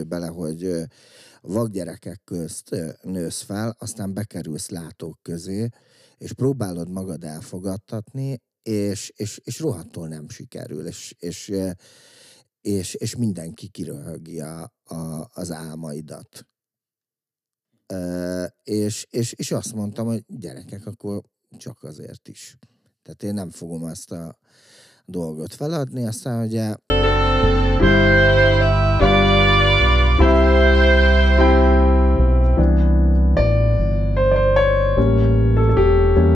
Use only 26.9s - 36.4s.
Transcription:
Already playing: F#1 C4 D4 F#4 A4 D5
27.03 C4 D4 A4
27.42 F#1
27.79 G1 G2 E4 G4 C5
27.84 E4
28.62 E5
28.99 G1 G2 D4 F4 G4 B4 D5 F5
29.80 B1
30.18 C2 C3 C4 E4 G4 C5 E5 B5
30.22 E4 G4
31.37 C4 E4 G4 G5 B5
32.18 B1
32.57 C2 E3 B3 D4
33.37 A1 D5
33.78 G1
34.17 C5
34.31 D5
34.36 C5
34.56 C#5
34.97 A1 G3 A#3 C#4
35.57 A4
35.69 A4
35.76 E1 G4
36.16 E2 G3 A#3 C#4

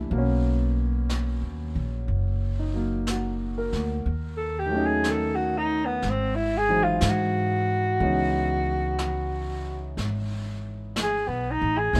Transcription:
Already playing: E3 G3 A3 A#3 D4 E4
0.10 B1 F#3 A#3, brush sweep
0.16 B3 C#4
1.09 brush sweep, snare, hi-hat pedal
1.42 D#2
1.75 A#1
2.08 F#1, brush sweep
2.59 D#4
2.73 F#3 A#3
3.07 F#4, brush sweep, snare, hi-hat pedal
3.58 A#4
3.73 D2, snare
4.05 D#2, brush sweep
4.37 A4
4.59 G4
4.66 D#3 F#3
4.71 A3 C#4
4.77 D#4
4.86 G#4
5.04 brush sweep, snare, hi-hat pedal
5.10 A4
5.35 F#4
5.58 D#4
5.85 B3
6.02 G#1, brush sweep, snare
6.10 C4
6.35 E4
6.58 G#4
6.69 E3 F#3 G#3 C4 D#4
6.83 F4
7.01 G#2, brush sweep, snare, hi-hat pedal
7.09 F#4
7.99 C#2 E3 G#3 B3 C#4, brush sweep
8.05 D#4
8.98 brush sweep, snare, hi-hat pedal
9.97 G#1, brush sweep, snare
10.96 brush sweep, snare, hi-hat pedal
11.03 G#4
11.28 B1 B3
11.51 D#4
11.62 A1
11.78 G#4
11.93 A#1 G#3 A#3 C4 C#4 E4, brush sweep, snare

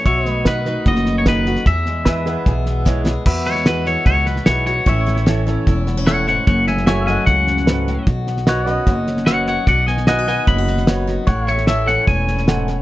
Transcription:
0.05 B1 B2 F#4 C#5 E5, kick, snare
0.26 A3 D#5, snare
0.31 B4
0.45 D#3 D#4 F#4 B4, kick, snare, hi-hat pedal
0.65 D#4 F#4 B4, snare
0.85 F#1 F#2 F#4 D#5, kick, snare
0.96 snare
1.06 D#4, snare
1.18 C#5
1.26 D#3 A3 D#4 F#4 B4, kick, snare, hi-hat pedal
1.46 F#4, snare
1.56 snare
1.66 E2 G#4 E5, kick, snare
1.86 G#3, snare
2.05 E3 E4 G#4 B4 E5, kick, snare, hi-hat pedal
2.26 B3 E4 G#4 B4, snare
2.46 B1 B2 G#4, kick, snare
2.66 B3, snare
2.85 E3 G#3 E4 G#4 C#5, kick, snare, hi-hat pedal
3.06 G#4, snare
3.26 E2 F#4 B4 E5, kick, snare, crash
3.46 G#3 C#5, snare
3.55 snare
3.66 E3 E4 F#4 G#4 B4, snare, hi-hat pedal
3.86 B3 E4 G#4 C#5, snare
4.05 C#2 B2 F#4 C#5, kick, snare
4.26 B3 B4, snare
4.36 snare
4.46 B1 E3 G#3 E4 G#4 B4 C#5, snare, hi-hat pedal
4.66 F#4 C#5, snare
4.86 A1 A2 E3 A3 C#4 E4 C#5 E5, kick, snare
5.06 A3, snare
5.17 snare
5.26 E3 E4 A4 C#5, snare, hi-hat pedal
5.47 C#4 E4 A4 C#5, snare
5.67 E1 E2 E4, kick, snare
5.87 B3, snare
5.97 C#4, snare
6.06 A2 E4 A4 C#5 F#5, snare, hi-hat pedal
6.28 G#2 C#5 F#5, snare
6.47 F#1 F#2 E4 C#5 F#5, kick, snare
6.68 A3 E5 G#5, snare
6.77 snare
6.86 F#3 E4 F#4 A4 C#5 E5 G#5, snare, hi-hat pedal
7.06 C#4 F#4 A4 D#5 E5 G#5, snare
7.14 F#5
7.26 C#2 C#3 E4 F#5, kick, snare
7.47 C#4, snare
7.57 snare
7.66 G#2 F#4 A4 B4, snare, hi-hat pedal
7.87 A2, snare
8.07 B1 B2 F#4, kick, snare
8.27 B3, snare
8.37 snare
8.46 D#3 F#4 B4 C#5 D#5 F#5, snare, hi-hat pedal
8.66 C#4 F#4 B4 D#5, snare
8.74 D#5
8.87 F#1 F#2 F#4, kick, snare
9.07 C#4, snare
9.17 snare
9.26 D#3 B3 F#4 B4 C#5 D#5 F#5, snare, hi-hat pedal
9.47 F#4 C#5 F#5, snare
9.67 B1 B2 F#4 D5 F#5, kick, snare
9.87 B3 D#5 G#5, snare
9.97 snare
10.07 D#3 E4 F#4 B4 D#5 F#5 G#5, snare, hi-hat pedal
10.19 F#4
10.27 D#4 F#4 B4 D#5 G#5, snare
10.47 F#1 F#2 E4 B5, kick, snare
10.58 F#4
10.67 D#4, snare
10.77 snare
10.87 D#3 B3 F#4 B4 C#5, snare, hi-hat pedal
11.07 F#4, snare
11.27 A1 A2 E4 C#5 F#5, kick, snare
11.48 A3 C#5, snare
11.53 E5
11.58 snare
11.67 E3 E4 A4 C#5 E5, snare, hi-hat pedal
11.86 C#4 A4 C#5 E5 F#5, snare
12.07 E1 E2 E4 G#5, kick, snare
12.28 C#4, snare
12.38 snare
12.47 G#2 A4 C#5 F#5, snare, hi-hat pedal
12.68 A2, snare

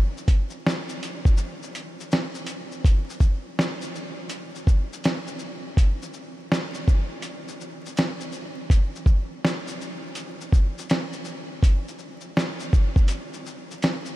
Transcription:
0.17 shaker
0.28 kick, closed hi-hat, shaker
0.50 shaker
0.66 snare, shaker
0.89 shaker
1.03 closed hi-hat, shaker
1.25 kick, shaker
1.37 shaker
1.63 shaker
1.75 closed hi-hat, shaker
2.00 shaker
2.12 snare, shaker
2.35 shaker
2.46 closed hi-hat, shaker
2.71 shaker
2.85 kick, closed hi-hat, shaker
3.10 shaker
3.20 kick, shaker
3.59 snare, closed hi-hat, shaker
3.81 shaker
3.95 shaker
4.29 closed hi-hat, shaker
4.55 shaker
4.67 kick, shaker
4.93 shaker
5.04 snare, closed hi-hat, shaker
5.27 shaker
5.39 shaker
5.77 kick, closed hi-hat, shaker
6.02 shaker
6.13 shaker
6.52 snare, closed hi-hat, shaker
6.74 shaker
6.88 kick, shaker
7.22 closed hi-hat, shaker
7.48 shaker
7.61 shaker
7.86 shaker
7.97 snare, closed hi-hat, shaker
8.21 shaker
8.32 shaker
8.70 kick, closed hi-hat, shaker
8.96 shaker
9.06 kick, shaker
9.45 snare, closed hi-hat, shaker
9.67 shaker
9.81 shaker
10.15 closed hi-hat, shaker
10.41 shaker
10.52 kick, shaker
10.78 shaker
10.90 snare, closed hi-hat, shaker
11.13 shaker
11.25 shaker
11.63 kick, closed hi-hat, shaker
11.88 shaker
11.99 shaker
12.21 shaker
12.37 snare, closed hi-hat, shaker
12.60 shaker
12.73 kick, shaker
12.96 kick, shaker
13.08 closed hi-hat, shaker
13.34 shaker
13.46 shaker
13.71 shaker
13.82 snare, closed hi-hat, shaker
14.06 shaker

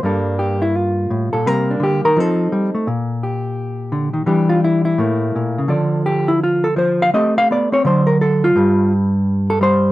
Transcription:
0.03 G2 G3 A#3 D4 A4
0.39 G4
0.62 E4
0.77 F4
1.10 A2
1.33 A#2 A4
1.46 C3 G3 A#3 A#4
1.71 D4
1.80 D3 G4
2.05 D#3 A#4
2.16 F3 C4 D#4 A4
2.52 G3
2.75 A3
2.87 A#2
3.23 G4
3.92 D3
4.14 D#3
4.26 E3 G3 D4 G4
4.49 F4
4.64 E4
4.85 E4
4.98 A2 A3 A#3
5.36 A#2
5.58 C#3
5.68 D3 F3 A4 D5
6.06 G4
6.28 E4
6.44 F4
6.64 A4
6.76 F3 C5
7.02 F5
7.14 A3 C4 G4 A4 D#5
7.38 F5
7.51 B3 D5
7.72 C4 C#5
7.85 D3 F#3 D4 C5
8.07 A#4
8.21 A4
8.44 F4
8.56 G2 G3
9.50 A4
9.61 G3 C5

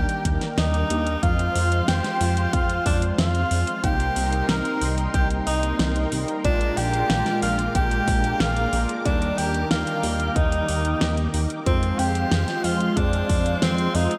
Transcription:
Already playing: D#3 G3 A#3 D4 G4 A#4 G5 D6
0.09 closed hi-hat
0.25 D#2, kick, closed hi-hat
0.41 snare, closed hi-hat
0.58 D#2 D#4 D#5, snare, closed hi-hat
0.74 closed hi-hat
0.90 D#2 G3 A#3 D4 D#4, closed hi-hat
1.07 closed hi-hat
1.23 F2 F3 G#3 C4 F4 C5 F5 C6, kick, closed hi-hat
1.39 closed hi-hat
1.55 F2, open hi-hat
1.72 closed hi-hat
1.88 F2 G4 G5, snare, closed hi-hat
2.04 snare, closed hi-hat
2.21 F2, open hi-hat
2.37 closed hi-hat
2.53 F2 F4 F5, kick, closed hi-hat
2.70 closed hi-hat
2.86 F2 D4 D5, kick, open hi-hat
3.02 closed hi-hat
3.18 F2 F4 F5, snare, closed hi-hat
3.35 closed hi-hat
3.51 F2 F3 G#3 C4 F4, open hi-hat
3.67 closed hi-hat
3.84 C2 C3 G3 A#3 C4 D#4 G4 A#4 G5 C6, kick, closed hi-hat
4.00 closed hi-hat
4.16 C2, open hi-hat
4.33 closed hi-hat
4.49 C2 A#4 A#5, snare, closed hi-hat
4.65 closed hi-hat
4.82 C2, open hi-hat
4.98 closed hi-hat
5.14 C2 G4 G5, kick, closed hi-hat
5.30 closed hi-hat
5.47 C2 D#4 D#5, open hi-hat
5.63 closed hi-hat
5.79 C2, snare, closed hi-hat
5.96 closed hi-hat
6.12 C2 G3 A#3 C4 D#4, open hi-hat
6.28 closed hi-hat
6.45 A#1 A#2 G#3 A#3 D4 F4 D5 D6, kick, closed hi-hat
6.61 closed hi-hat
6.77 A#1 G4 G5, open hi-hat
6.93 closed hi-hat
7.10 A#1, snare, closed hi-hat
7.26 snare, closed hi-hat
7.42 A#1 F4 F5, open hi-hat
7.59 closed hi-hat
7.75 A#1 G4 G5, kick, closed hi-hat
7.91 closed hi-hat
8.08 A#1, kick, open hi-hat
8.24 closed hi-hat
8.40 A#1 F4 F5, snare, closed hi-hat
8.57 closed hi-hat
8.73 A#1 G#3 A#3 D4 F4, open hi-hat
8.89 closed hi-hat
9.05 D#2 D#3 G3 A#3 D4 D5 G5, kick, closed hi-hat
9.22 closed hi-hat
9.38 D#2 G4 G5, open hi-hat
9.54 closed hi-hat
9.71 D#2 F4 F5, snare, closed hi-hat
9.87 closed hi-hat
10.03 D#2, open hi-hat
10.20 closed hi-hat
10.36 D#2 D#4 D#5, kick, closed hi-hat
10.52 closed hi-hat
10.68 D#2 G3 A#3 D#4, open hi-hat
10.85 closed hi-hat
11.01 D#2, snare, closed hi-hat
11.17 G3 A#3 D4 D#4, closed hi-hat
11.34 D#2, open hi-hat
11.50 closed hi-hat
11.66 F2 F3 G#3 C4 F4 C5 F5 C6, kick, closed hi-hat
11.83 closed hi-hat
11.99 F2 G4 G5, open hi-hat
12.15 closed hi-hat
12.32 F2, snare, closed hi-hat
12.48 snare, closed hi-hat
12.64 F2 F4 F5, open hi-hat
12.80 closed hi-hat
12.97 F2 D4 D5, kick, closed hi-hat
13.13 closed hi-hat
13.29 F2, kick, open hi-hat
13.46 closed hi-hat
13.62 F2 C4 C5, snare, closed hi-hat
13.78 closed hi-hat
13.95 F2 F3 G#3 C4 D#4 F4 D#5, open hi-hat
14.11 closed hi-hat

